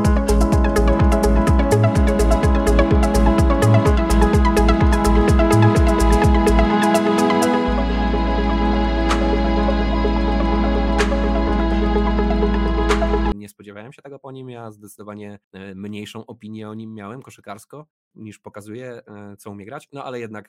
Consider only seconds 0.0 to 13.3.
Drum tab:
SH |x-xxx-x--xx-x-x-|xxxxx-x--xx-x-x-|x-xxx-x--xx-x-x-|xxxxx-x--xx-x-x-|
CP |----------------|----------------|----------------|----------------|
BD |o---o---o---o---|o---o---o---o---|o---o---o---o---|o---o-----------|

SH |----------------|----------------|----------------|
CP |------------x---|------------x---|------------x---|
BD |----------------|----------------|----------------|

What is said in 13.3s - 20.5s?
Nie spodziewałem się tego po nim. Ja zdecydowanie mniejszą opinię o nim miałem koszykarsko niż pokazuje, e, co umie grać, no ale jednak